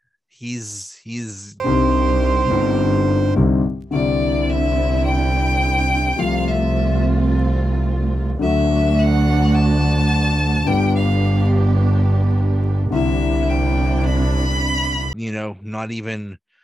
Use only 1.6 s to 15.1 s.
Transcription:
<<
  \new Staff \with { instrumentName = "Violin" } { \time 4/4 \key c \minor \tempo 4 = 106 g'2. r4 | \key c \major d''4 e''4 g''2 | f''8 e''4 r2 r8 | e''4 fis''4 a''2 |
g''8 f''4 r2 r8 | e''4 g''4 b''2 | }
  \new Staff \with { instrumentName = "Bandoneon" } { \time 4/4 \key c \minor c''2. r4 | \key c \major r1 | r1 | r1 |
r1 | r1 | }
  \new Staff \with { instrumentName = "String section" } { \time 4/4 \key c \minor r1 | \key c \major <c' d' e'>1 | <a c' f'>1 | <a d' fis'>1 |
<b d' g'>1 | <c' d' e'>1 | }
  \new Staff \with { instrumentName = "Grand piano" } { \clef bass \time 4/4 \key c \minor <c, c g c' d' ees'>4. <g,, g, g c' d' ees'>4. <c, c d g c' ees'>8 r8 | \key c \major <c, c d g c' e'>1 | <c, c f a f'>1 | <d, d fis a fis'>1 |
<g,, g, d g b g'>1 | <c, c d g c' e'>1 | }
  \new Staff \with { instrumentName = "Double bass" } { \clef bass \time 4/4 \key c \minor c,4. g,,4. c,8 r8 | \key c \major c,1 | c,1 | d,1 |
g,,1 | c,1 | }
>>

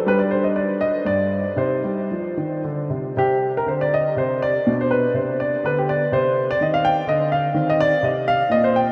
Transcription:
<<
  \new Staff \with { instrumentName = "Grand piano" } { \time 3/4 \key c \minor \tempo 4 = 122 << { b'16 d''16 c''16 ees''16 d''8 ees''8 d''4 | c''2 r4 | g'8. bes'16 c''16 d''16 ees''8 c''8 d''8~ | d''16 c''16 b'8 c''8 d''8 b'16 g'16 d''8 |
c''8. d''16 ees''16 f''16 g''8 ees''8 f''8~ | f''16 ees''16 d''8 ees''8 f''8 ees''16 c''16 g''8 | } \\ { d'2 r4 | ees'2. | c'2. | d'2. |
c'2. | c'2. | } >> }
  \new Staff \with { instrumentName = "Grand piano" } { \clef bass \time 3/4 \key c \minor g2 g,4 | c8 g8 f8 ees8 d8 c8 | c4 d4 c4 | b,4 c4 d4 |
c4 ees4 d4 | ees4 c4 bes,4 | }
>>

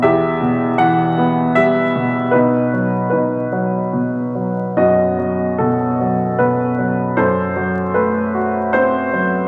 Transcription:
<<
  \new Staff \with { instrumentName = "Upright piano" } { \time 3/4 \key b \phrygian \tempo 4 = 76 << { e''4 fis''4 e''4 | b'4 b'4. r8 | dis''4 a'4 b'4 | c''4 b'4 c''4 | } \\ { g'4. r4. | dis'4 dis'4. r8 | fis'4. r4. | a'4. r4. | } >> }
  \new Staff \with { instrumentName = "Upright piano" } { \clef bass \time 3/4 \key b \phrygian e,8 b,8 e8 b8 g8 b,8 | b,8 fis8 b,8 fis8 b,8 fis8 | fis,8 fis8 b,8 fis8 b,8 fis8 | fis,8 fis8 a8 fis'8 c'8 fis8 | }
>>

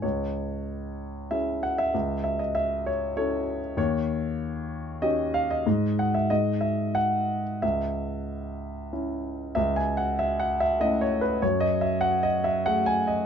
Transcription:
\new Staff \with { instrumentName = "Grand piano" } { \time 3/4 \key cis \minor \tempo 4 = 95 << { cis''2 e''8 fis''16 e''16~ | e''8 e''16 dis''16 e''8 cis''8 cis''8. r16 | cis''2 dis''8 eis''16 dis''16~ | dis''8 fis''16 e''16 dis''8 e''8 fis''8. r16 |
e''2. | \tuplet 3/2 { e''8 gis''8 fis''8 e''8 fis''8 e''8 dis''8 cis''8 b'8 } | \tuplet 3/2 { cis''8 dis''8 e''8 fis''8 dis''8 e''8 fis''8 gis''8 dis''8 } | } \\ { cis,2 <cis' e' gis'>4 | cis,2 <cis' e' a'>4 | dis,2 <cis' dis' g'>4 | gis,4 gis,2 |
cis,2 <cis' e'>4 | cis,2 <a cis' e'>4 | fis,2 <a fis' gis'>4 | } >> }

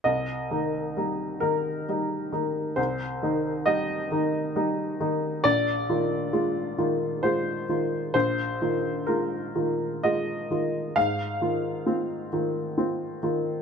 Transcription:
<<
  \new Staff \with { instrumentName = "Upright piano" } { \time 3/4 \key c \minor \tempo 4 = 66 ees''4. bes'4. | c''4 ees''4. r8 | d''2 c''4 | c''4 bes'4 ees''4 |
f''2. | }
  \new Staff \with { instrumentName = "Upright piano" } { \clef bass \time 3/4 \key c \minor c,8 <ees ees'>8 <g ees'>8 <ees ees'>8 <g ees'>8 <ees ees'>8 | c,8 <ees ees'>8 <g ees'>8 <ees ees'>8 <g ees'>8 <ees ees'>8 | bes,,8 <ees f'>8 <aes f'>8 <ees f'>8 <aes f'>8 <ees f'>8 | bes,,8 <ees f'>8 <aes f'>8 <ees f'>8 <aes f'>8 <ees f'>8 |
aes,8 <ees f'>8 <c' f'>8 <ees f'>8 <c' f'>8 <ees f'>8 | }
>>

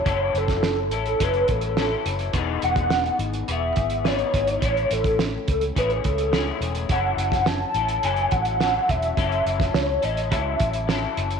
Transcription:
<<
  \new Staff \with { instrumentName = "Soft synth lead" } { \time 4/4 \key fis \dorian \tempo 4 = 105 cis''8 a'4 a'8 b'8 a'4 r8 | r8 fis''4 r8 e''4 cis''4 | cis''8 a'4 a'8 b'8 a'4 r8 | fis''8 fis''8 a''4 gis''8 fis''4 e''8~ |
e''4 cis''8 dis''8 e''4. r8 | }
  \new Staff \with { instrumentName = "Clean electric guitar" } { \time 4/4 \key fis \dorian <fis cis' e' a'>4. <cis' e' a'>8 <fis cis' e' a'>4 <fis cis' e' a'>4 | <e b dis' gis'>2 <e b gis'>4 <e b dis' gis'>4 | <a cis' e'>2 <a cis' e' gis'>4 <a cis' e' gis'>4 | <fis cis' e' a'>4. <cis' e' a'>8 <fis cis' e' a'>4 <fis cis' e' a'>4 |
<fis cis' e' a'>4. <cis' e' a'>8 <fis cis' e' a'>4 <fis cis' e' a'>4 | }
  \new Staff \with { instrumentName = "Fingered electric bass" } { \clef bass \time 4/4 \key fis \dorian fis,,8 fis,,4 a,,8 fis,,8 a,,4 fis,,8 | e,,8 e,,4 gis,,8 e,,8 gis,,4 gis,,8 | a,,8 a,,4 cis,8 a,,8 cis,4 e,,8 | fis,,8 fis,,4 a,,8 fis,,8 a,,4 e,,8 |
fis,,8 fis,,8 cis,8 a,,8 cis,8 a,,4 fis,,8 | }
  \new DrumStaff \with { instrumentName = "Drums" } \drummode { \time 4/4 <hh bd>8 hh16 <hh bd sn>16 sn8 hh16 hh16 <hh bd>16 hh16 <hh bd>16 hh16 sn8 hh16 hh16 | <hh bd>8 hh16 <hh bd>16 sn16 hh16 hh16 hh16 hh8 <hh bd>16 hh16 sn16 hh16 <hh bd>16 hh16 | <hh bd>16 hh16 hh16 <hh bd>16 sn8 <hh bd>16 hh16 <hh bd>16 hh16 <hh bd>16 hh16 sn8 hh16 hh16 | <hh bd>8 hh16 <hh bd sn>16 sn8 hh16 hh16 hh16 hh16 <hh bd>16 hh16 sn8 <hh bd>16 hh16 |
<hh bd>16 hh16 hh16 <hh bd sn>16 sn8 hh16 hh16 <hh bd>8 <hh bd>16 hh16 sn8 hh16 hh16 | }
>>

